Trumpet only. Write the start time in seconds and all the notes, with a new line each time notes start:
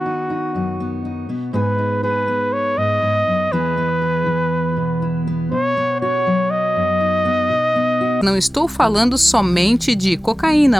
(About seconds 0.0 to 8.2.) Already playing: F#4
1.54 B4
2.04 B4
2.53 C#5
2.78 D#5
3.52 B4
5.51 C#5
6.01 C#5
6.50 D#5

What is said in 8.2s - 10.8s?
não estou falando somente de cocaína,